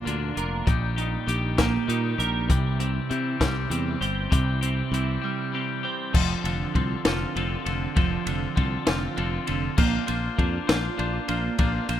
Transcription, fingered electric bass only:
0.06 D2
0.37 F1
0.67 A#1
1.27 A#1
1.88 A#2
2.19 A#1
2.50 C2
3.11 C3
3.41 C2
3.70 E2
4.01 G1
4.32 C2
4.92 C2
6.14 F1
6.44 F1
6.75 C2
7.05 F1
7.36 F1
7.66 F1
7.97 F1
8.27 F1
8.57 C2
8.87 F1
9.18 F1
9.49 F1
9.78 A#1
10.09 A#1
10.38 F2
10.69 A#1
10.99 A#1
11.29 A#1
11.59 A#1
11.89 A#1

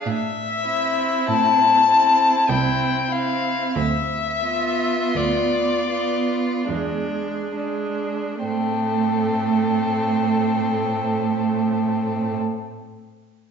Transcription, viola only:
0.66 C4
1.89 C4
2.51 C4
3.13 C4
4.44 B3
5.90 B3
6.69 G#3
7.56 G#3
8.44 A3

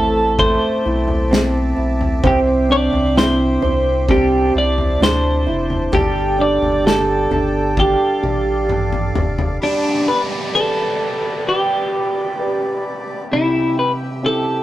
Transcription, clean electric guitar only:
Already playing: A4
0.39 C5
2.27 G4
2.72 D5
3.18 C5
4.11 G4
4.58 D5
5.03 C5
5.95 G4
6.41 D5
6.87 A4
7.80 G4
9.63 D4
10.08 B4
10.55 A4
11.49 G4
13.33 E4
13.79 B4
14.26 A4

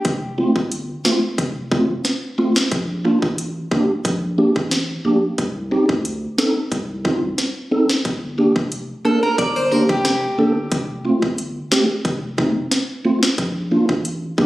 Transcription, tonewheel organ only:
0.38 A3 C4 F4
1.05 A3 C4 F4
1.71 A3 C4 F4
2.38 A3 C4 F4
3.05 A#3 D4 F4
3.71 A#3 D4 G4
4.38 A#3 D4 G4
5.05 A#3 D4 G4
5.71 C4 D#4 G4
6.38 C4 D#4 A4
7.05 C4 D#4 F4
7.71 C4 D#4 A4
8.38 A#3 D4 G4
9.05 A#3 D4 A#4
9.71 A#3 D4 G4
10.38 A#3 D4 A4
11.05 A3 C4 F4
11.71 A3 C4 G4
12.38 A3 C4 D#4
13.05 A3 C4 F4
13.71 A#3 D4 F4
14.38 A#3 D4 G4

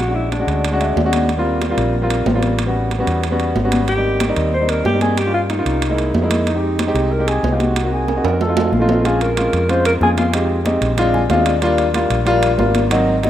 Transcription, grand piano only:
0.06 G#3 C#4 D4 F#4
0.39 G#3 C#4 D4 F#4
0.72 G#3 C#4 D4 F#4
0.81 E5
0.97 D5
1.04 G#3 C#4 D4 F#4
1.37 G3 A#3 C4 F4
1.69 G3 A#3 C4 F4
2.02 G3 A#3 C4 F4
2.34 G3 A#3 C4 F4
2.66 G3 B3 C#4 F#4
2.98 G3 B3 C#4 F#4
3.31 G3 B3 C#4 F#4
3.63 G3 B3 C#4 F#4
3.96 G3 A#3 C4 D#4
4.27 G3 A#3 C4 D#4
4.60 G3 A#3 C4 D#4
4.92 G3 A#3 C4 D#4
5.25 G3 A#3 C#4 F4
5.57 G3 A#3 C#4 F4
5.89 G#3 A#3 D#4 E4
6.22 G#3 A#3 D#4 E4
6.54 G#3 C4 D#4 G4
6.86 G#3 C4 D#4 G4
7.18 G#3 C4 D#4 G4
7.50 G#3 C4 D#4 G4
7.83 A#3 C4 D#4 F#4
8.15 A#3 C4 D#4 F#4
8.47 A3 C4 D#4 F4
8.80 A3 C4 D#4 F4
9.04 G#3 C4 C#4 F4
9.36 G#3 C4 C#4 F4
9.68 G#3 C4 C#4 F4
10.00 G#3 C4 C#4 F4
10.33 G#3 C4 D#4 G4
10.65 G#3 C4 D#4 G4
10.97 G#3 C4 D4 F4
11.14 G#5
11.30 G#3 C4 D4 F4 F5
11.47 D5
11.62 G3 A#3 D4 F4
11.93 G3 A#3 D4 F4
12.25 G3 A#3 D4 F4
12.57 G3 A#3 D4 F4
12.90 F#3 A#3 C4 D#4
13.23 F#3 A#3 C4 D#4

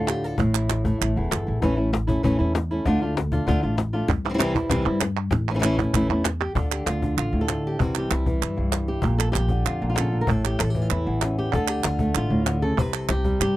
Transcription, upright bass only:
Already playing: D2
0.39 A1
1.01 A1
1.17 E1
1.32 G1
1.48 A1
1.63 A1
2.25 A1
2.40 E2
2.87 D2
3.48 D2
3.63 A1
4.09 C2
4.71 C2
4.86 G2
5.32 A1
5.94 A1
6.09 E2
6.55 D2
6.86 D2
7.17 A1
7.33 D2
7.80 C2
8.11 C2
8.42 G2
8.58 C2
9.05 A#1
9.35 A#1
9.66 F2
9.82 A#1
10.29 A1
10.60 A1
10.91 E2
11.07 A1
11.54 D2
11.84 D2
12.15 A1
12.30 D2
12.78 C2
13.09 C2
13.40 G2

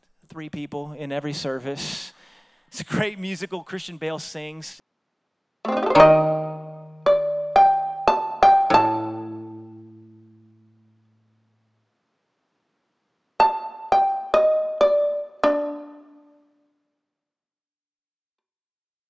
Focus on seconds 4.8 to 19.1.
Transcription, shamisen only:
5.65 A3 C4
5.72 D4
5.77 D#4
5.83 G4 A4
5.90 C5
5.95 D5
6.00 D#5
7.06 D5
7.56 G5
8.07 A5
8.43 G5
8.74 A5
13.40 A5
13.92 G5
14.34 D#5
14.81 D5
15.43 D4

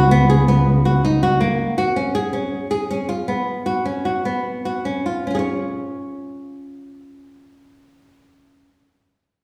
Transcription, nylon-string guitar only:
0.11 B3
0.30 G#4
0.48 B3
0.85 F#4
1.05 D#4
1.23 F#4
1.41 A#3
1.78 F#4
1.96 C#4
2.15 G#4
2.33 C#4
2.71 G#4
2.91 C#4
3.09 F4
3.28 B3
3.66 F#4
3.85 C#4
4.05 F#4
4.25 B3
4.65 F#4
4.85 C#4
5.06 F4
5.27 C#4 F4
5.35 G#4
5.39 C#5

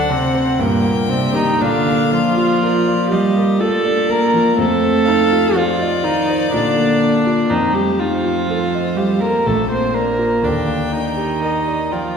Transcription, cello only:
Already playing: D3
0.09 C3
0.59 A#2
1.10 C3
1.35 D#3
1.60 D3
2.12 F3
3.11 G3
3.60 A3
4.08 A#3
4.57 A3
5.55 F3
6.03 D#3
6.51 D3
7.48 D#3
7.71 G3
7.96 F3
8.96 G3
9.21 A#3
9.46 A3
9.70 C4
9.94 A#3
10.42 D3
10.92 D#3
11.91 F3

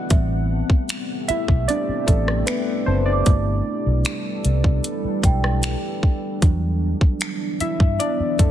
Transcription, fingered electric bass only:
0.11 A1
0.70 muted fingered electric bass stroke
1.29 muted fingered electric bass stroke
1.49 B1
1.89 muted fingered electric bass stroke
2.08 A1
2.87 F#1
3.27 G1
3.86 B1
4.45 C2
5.04 muted fingered electric bass stroke
5.23 B1
6.42 E2
7.01 muted fingered electric bass stroke
7.61 muted fingered electric bass stroke
7.80 G2
8.20 muted fingered electric bass stroke
8.39 F#2

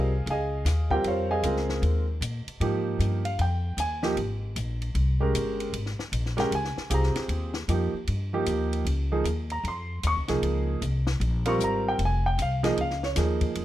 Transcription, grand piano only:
Already playing: G3 C4 F4 G#4 A#4 D#5 F5 G#5
0.30 G#4 D#5 F5 G#5
0.90 G3 C4 F4 G4 A#4 G5
1.07 F4 C5 C#5 F5
1.31 G#4 D#5 F5 G#5
1.44 G#3 C4 F4 A#4
2.61 F3 A#3 D#4 G4
3.25 F5
3.41 G5
3.80 G#5
4.03 F3 A#3 D#4 G4
5.20 G#3 C#4 G4 A#4
6.37 G#3 C#4 G4 A#4 G5
6.55 G#5
6.90 C4 F4 G4 G#4
6.94 A#5
7.69 F3 A#3 D#4 G4
8.33 F3 A#3 D#4 G4
9.12 F3 A#3 D#4 G#4
9.52 A#5
9.68 C6
10.07 C#6
10.29 F3 A#3 D#4 G#4
11.46 G3 C4 F4 A#4 C#6
11.64 A#5
11.88 G5
12.05 G#5
12.26 G5
12.42 F5
12.63 F3 A#3 D#4 G#4 D#5
12.81 F5
13.04 C#5
13.17 F3 A#3 D#4 G#4

